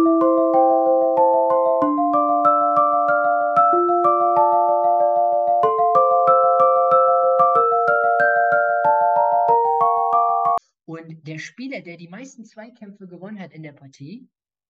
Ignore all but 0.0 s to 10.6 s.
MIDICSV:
0, 0, Header, 1, 2, 480
1, 0, Start_track
1, 0, Tempo, 640342
1, 1359, Time_signature, 3, 2, 24, 8
1, 7929, End_track
2, 0, Start_track
2, 0, Title_t, "Celesta"
2, 0, Program_c, 0, 8
2, 0, Note_on_c, 0, 64, 77
2, 0, Note_on_c, 0, 86, 120
2, 42, Note_on_c, 0, 76, 65
2, 70, Control_c, 0, 64, 127
2, 159, Note_on_c, 0, 84, 99
2, 160, Note_on_c, 0, 72, 65
2, 161, Note_off_c, 0, 86, 0
2, 234, Note_off_c, 0, 76, 0
2, 281, Note_on_c, 0, 76, 63
2, 354, Note_off_c, 0, 72, 0
2, 401, Note_off_c, 0, 84, 0
2, 402, Note_on_c, 0, 79, 101
2, 404, Note_on_c, 0, 72, 56
2, 474, Note_off_c, 0, 76, 0
2, 525, Note_on_c, 0, 76, 58
2, 596, Note_off_c, 0, 72, 0
2, 645, Note_on_c, 0, 72, 64
2, 715, Note_off_c, 0, 76, 0
2, 760, Note_on_c, 0, 76, 56
2, 835, Note_off_c, 0, 72, 0
2, 878, Note_on_c, 0, 72, 61
2, 878, Note_on_c, 0, 81, 107
2, 882, Note_off_c, 0, 79, 0
2, 952, Note_off_c, 0, 76, 0
2, 1002, Note_on_c, 0, 76, 64
2, 1071, Note_off_c, 0, 72, 0
2, 1119, Note_off_c, 0, 81, 0
2, 1126, Note_on_c, 0, 84, 89
2, 1127, Note_on_c, 0, 72, 52
2, 1193, Note_off_c, 0, 76, 0
2, 1242, Note_on_c, 0, 76, 65
2, 1315, Note_off_c, 0, 72, 0
2, 1330, Note_off_c, 0, 64, 0
2, 1354, Note_off_c, 0, 84, 0
2, 1360, Note_off_c, 0, 76, 0
2, 1363, Note_on_c, 0, 62, 77
2, 1363, Note_on_c, 0, 84, 111
2, 1373, Control_c, 0, 64, 0
2, 1482, Note_on_c, 0, 77, 62
2, 1490, Control_c, 0, 64, 127
2, 1599, Note_off_c, 0, 84, 0
2, 1600, Note_on_c, 0, 86, 93
2, 1601, Note_on_c, 0, 74, 63
2, 1670, Note_off_c, 0, 77, 0
2, 1716, Note_on_c, 0, 77, 59
2, 1789, Note_off_c, 0, 74, 0
2, 1835, Note_on_c, 0, 88, 112
2, 1836, Note_off_c, 0, 86, 0
2, 1836, Note_on_c, 0, 74, 70
2, 1906, Note_off_c, 0, 77, 0
2, 1954, Note_on_c, 0, 77, 60
2, 2025, Note_off_c, 0, 74, 0
2, 2072, Note_off_c, 0, 88, 0
2, 2073, Note_on_c, 0, 74, 60
2, 2073, Note_on_c, 0, 86, 110
2, 2144, Note_off_c, 0, 77, 0
2, 2193, Note_on_c, 0, 77, 61
2, 2264, Note_off_c, 0, 74, 0
2, 2311, Note_on_c, 0, 74, 66
2, 2312, Note_off_c, 0, 86, 0
2, 2312, Note_on_c, 0, 89, 107
2, 2384, Note_off_c, 0, 77, 0
2, 2431, Note_on_c, 0, 77, 70
2, 2504, Note_off_c, 0, 74, 0
2, 2553, Note_on_c, 0, 74, 52
2, 2624, Note_off_c, 0, 77, 0
2, 2672, Note_on_c, 0, 77, 68
2, 2673, Note_off_c, 0, 89, 0
2, 2673, Note_on_c, 0, 88, 122
2, 2744, Note_off_c, 0, 74, 0
2, 2764, Note_off_c, 0, 62, 0
2, 2792, Note_off_c, 0, 77, 0
2, 2794, Note_on_c, 0, 65, 83
2, 2805, Control_c, 0, 64, 0
2, 2908, Control_c, 0, 64, 127
2, 2913, Note_on_c, 0, 77, 68
2, 3030, Note_off_c, 0, 88, 0
2, 3032, Note_on_c, 0, 74, 69
2, 3032, Note_on_c, 0, 86, 117
2, 3102, Note_off_c, 0, 77, 0
2, 3151, Note_on_c, 0, 77, 72
2, 3221, Note_off_c, 0, 74, 0
2, 3268, Note_off_c, 0, 86, 0
2, 3272, Note_on_c, 0, 81, 113
2, 3273, Note_on_c, 0, 74, 66
2, 3339, Note_off_c, 0, 77, 0
2, 3390, Note_on_c, 0, 77, 68
2, 3460, Note_off_c, 0, 74, 0
2, 3511, Note_on_c, 0, 74, 69
2, 3579, Note_off_c, 0, 77, 0
2, 3629, Note_on_c, 0, 77, 68
2, 3699, Note_off_c, 0, 74, 0
2, 3746, Note_off_c, 0, 81, 0
2, 3749, Note_on_c, 0, 74, 75
2, 3817, Note_off_c, 0, 77, 0
2, 3868, Note_on_c, 0, 77, 64
2, 3937, Note_off_c, 0, 74, 0
2, 3990, Note_on_c, 0, 74, 62
2, 4056, Note_off_c, 0, 77, 0
2, 4103, Note_on_c, 0, 77, 69
2, 4177, Note_off_c, 0, 74, 0
2, 4192, Note_off_c, 0, 65, 0
2, 4222, Note_off_c, 0, 77, 0
2, 4222, Note_on_c, 0, 84, 126
2, 4223, Note_on_c, 0, 69, 89
2, 4233, Control_c, 0, 64, 0
2, 4336, Note_on_c, 0, 77, 75
2, 4367, Control_c, 0, 64, 127
2, 4460, Note_on_c, 0, 72, 72
2, 4460, Note_on_c, 0, 86, 127
2, 4461, Note_off_c, 0, 84, 0
2, 4531, Note_off_c, 0, 77, 0
2, 4579, Note_on_c, 0, 77, 75
2, 4653, Note_off_c, 0, 72, 0
2, 4702, Note_off_c, 0, 86, 0
2, 4703, Note_on_c, 0, 72, 73
2, 4703, Note_on_c, 0, 88, 127
2, 4773, Note_off_c, 0, 77, 0
2, 4823, Note_on_c, 0, 77, 68
2, 4895, Note_off_c, 0, 72, 0
2, 4943, Note_off_c, 0, 88, 0
2, 4944, Note_on_c, 0, 72, 69
2, 4945, Note_on_c, 0, 86, 118
2, 5015, Note_off_c, 0, 77, 0
2, 5066, Note_on_c, 0, 77, 60
2, 5135, Note_off_c, 0, 72, 0
2, 5183, Note_off_c, 0, 86, 0
2, 5183, Note_on_c, 0, 88, 120
2, 5184, Note_on_c, 0, 72, 68
2, 5255, Note_off_c, 0, 77, 0
2, 5302, Note_on_c, 0, 77, 67
2, 5374, Note_off_c, 0, 72, 0
2, 5422, Note_on_c, 0, 72, 59
2, 5493, Note_off_c, 0, 77, 0
2, 5539, Note_on_c, 0, 77, 72
2, 5542, Note_off_c, 0, 88, 0
2, 5543, Note_on_c, 0, 86, 123
2, 5613, Note_off_c, 0, 72, 0
2, 5632, Note_off_c, 0, 69, 0
2, 5660, Note_off_c, 0, 77, 0
2, 5662, Note_off_c, 0, 86, 0
2, 5662, Note_on_c, 0, 88, 117
2, 5663, Note_on_c, 0, 70, 94
2, 5676, Control_c, 0, 64, 0
2, 5782, Note_on_c, 0, 77, 68
2, 5803, Control_c, 0, 64, 127
2, 5902, Note_off_c, 0, 88, 0
2, 5904, Note_on_c, 0, 89, 116
2, 5905, Note_on_c, 0, 74, 70
2, 5974, Note_off_c, 0, 77, 0
2, 6024, Note_on_c, 0, 77, 73
2, 6096, Note_off_c, 0, 74, 0
2, 6144, Note_off_c, 0, 89, 0
2, 6144, Note_on_c, 0, 74, 66
2, 6145, Note_on_c, 0, 91, 117
2, 6216, Note_off_c, 0, 77, 0
2, 6265, Note_on_c, 0, 77, 65
2, 6336, Note_off_c, 0, 74, 0
2, 6384, Note_off_c, 0, 91, 0
2, 6386, Note_on_c, 0, 74, 69
2, 6386, Note_on_c, 0, 89, 104
2, 6456, Note_off_c, 0, 77, 0
2, 6511, Note_on_c, 0, 77, 58
2, 6578, Note_off_c, 0, 74, 0
2, 6626, Note_off_c, 0, 89, 0
2, 6631, Note_on_c, 0, 74, 63
2, 6631, Note_on_c, 0, 81, 117
2, 6701, Note_off_c, 0, 77, 0
2, 6753, Note_on_c, 0, 77, 67
2, 6821, Note_off_c, 0, 74, 0
2, 6866, Note_on_c, 0, 74, 59
2, 6867, Note_on_c, 0, 82, 77
2, 6869, Note_off_c, 0, 81, 0
2, 6942, Note_off_c, 0, 77, 0
2, 6987, Note_on_c, 0, 77, 67
2, 7059, Note_off_c, 0, 74, 0
2, 7078, Note_off_c, 0, 70, 0
2, 7100, Note_off_c, 0, 82, 0
2, 7108, Note_off_c, 0, 77, 0
2, 7109, Note_on_c, 0, 82, 108
2, 7110, Note_on_c, 0, 70, 80
2, 7123, Control_c, 0, 64, 0
2, 7232, Note_on_c, 0, 79, 63
2, 7247, Control_c, 0, 64, 127
2, 7350, Note_off_c, 0, 82, 0
2, 7351, Note_on_c, 0, 77, 64
2, 7352, Note_on_c, 0, 85, 101
2, 7424, Note_off_c, 0, 79, 0
2, 7471, Note_on_c, 0, 79, 56
2, 7544, Note_off_c, 0, 77, 0
2, 7591, Note_on_c, 0, 86, 94
2, 7593, Note_off_c, 0, 85, 0
2, 7593, Note_on_c, 0, 77, 63
2, 7665, Note_off_c, 0, 79, 0
2, 7712, Note_on_c, 0, 79, 52
2, 7788, Note_off_c, 0, 77, 0
2, 7835, Note_off_c, 0, 86, 0
2, 7835, Note_on_c, 0, 85, 90
2, 7836, Note_on_c, 0, 77, 55
2, 7908, Note_off_c, 0, 79, 0
2, 7929, Note_off_c, 0, 70, 0
2, 7929, Note_off_c, 0, 77, 0
2, 7929, Note_off_c, 0, 85, 0
2, 7929, End_track
0, 0, End_of_file